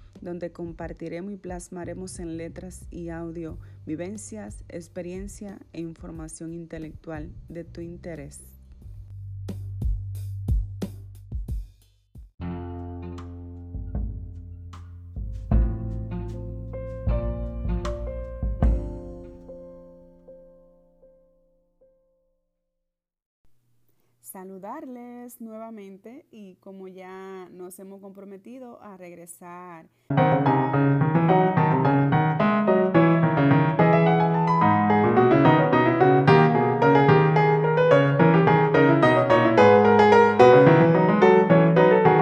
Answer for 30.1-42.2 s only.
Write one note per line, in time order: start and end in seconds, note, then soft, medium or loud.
30.17 30.31 D#3 medium
30.17 30.35 C4 medium
30.17 30.35 F#5 medium
30.32 30.45 C#3 medium
30.46 30.63 C3 medium
30.46 31.26 D#4 medium
30.46 31.26 G#5 medium
30.73 30.90 C#3 medium
31.01 31.14 D#3 medium
31.15 31.28 E3 medium
31.28 31.46 F#3 medium
31.28 32.91 D#4 medium
31.28 31.46 F#5 medium
31.57 31.70 D#3 medium
31.57 31.74 A5 medium
31.71 31.84 C3 medium
31.85 32.02 C#3 medium
31.85 32.01 G#5 medium
32.12 32.29 D#3 medium
32.12 32.29 F#5 medium
32.40 32.57 G#3 loud
32.40 32.57 E5 medium
32.67 32.84 F#3 medium
32.67 32.84 D#5 medium
32.94 33.12 E3 loud
32.94 33.75 E4 medium
32.94 33.75 C#5 medium
33.23 33.36 D#3 medium
33.37 33.50 C#3 loud
33.51 33.68 D#3 loud
33.79 34.59 E3 medium
33.79 34.59 G#4 medium
33.79 33.92 D#5 medium
33.93 34.06 E5 medium
34.06 34.19 F#5 medium
34.20 34.33 G#5 medium
34.34 34.47 A5 medium
34.47 34.60 B5 medium
34.61 35.01 G#2 medium
34.61 35.41 D#4 medium
34.61 34.78 B5 medium
34.90 35.06 G#4 medium
35.04 35.16 A#2 medium
35.17 35.30 B2 medium
35.17 35.30 F#4 loud
35.31 35.44 C#3 medium
35.31 35.44 E4 medium
35.45 35.62 D#3 medium
35.45 36.24 B3 medium
35.45 35.58 D#4 medium
35.59 35.71 C#4 medium
35.72 35.89 B2 medium
35.72 35.85 D#4 loud
35.86 35.99 E4 medium
36.00 36.17 C#3 medium
36.00 36.17 F#4 loud
36.27 36.44 D#3 medium
36.27 37.88 A#3 medium
36.27 36.44 G4 loud
36.55 36.71 B2 medium
36.55 36.71 G#4 medium
36.82 36.99 C#3 medium
36.82 36.95 A#4 loud
36.95 37.08 G#4 loud
37.08 37.89 D#3 medium
37.08 37.26 G4 loud
37.36 37.53 G#4 loud
37.64 37.77 A#4 medium
37.77 37.91 B4 loud
37.91 38.08 C#3 medium
37.91 38.71 C#4 loud
37.91 38.08 C#5 loud
38.19 38.36 E3 loud
38.19 38.32 A#4 medium
38.34 38.46 G4 medium
38.47 38.64 D#3 medium
38.47 38.64 G#4 loud
38.74 38.91 C#3 medium
38.74 38.87 D#4 medium
38.74 38.91 A#4 loud
38.89 39.02 E4 medium
39.02 39.19 B2 medium
39.02 39.15 D#4 medium
39.02 39.19 D#5 loud
39.16 39.29 C#4 medium
39.30 39.47 A#2 medium
39.30 39.43 D#4 medium
39.30 39.47 C#5 loud
39.44 39.57 E4 medium
39.57 40.37 G#2 loud
39.57 39.98 G#4 loud
39.57 39.74 B4 loud
39.85 39.98 A#4 loud
39.99 40.12 G#4 loud
40.12 40.29 A#4 loud
40.39 40.53 B2 loud
40.39 40.56 F#4 loud
40.39 41.19 B4 loud
40.53 40.66 C#3 medium
40.66 40.80 D#3 loud
40.66 40.84 E4 medium
40.80 40.94 E3 medium
40.94 41.07 F#3 medium
40.94 41.11 D#4 medium
41.08 41.22 G#3 medium
41.21 41.39 F#3 medium
41.21 41.39 F#4 medium
41.21 41.39 A4 loud
41.50 41.67 E3 medium
41.50 41.67 C#4 medium
41.50 41.67 C#5 medium
41.76 41.94 F#3 loud
41.76 41.94 D#4 medium
41.76 41.90 B4 medium
41.91 42.04 A4 medium
42.05 42.21 D#3 medium
42.05 42.18 F#4 medium
42.05 42.18 G#4 loud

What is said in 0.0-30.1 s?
donde compartiremos y plasmaremos en letras y audio vivencias, experiencia e información intelectual de tu interés. Saludarles nuevamente y como ya nos hemos comprometido a regresar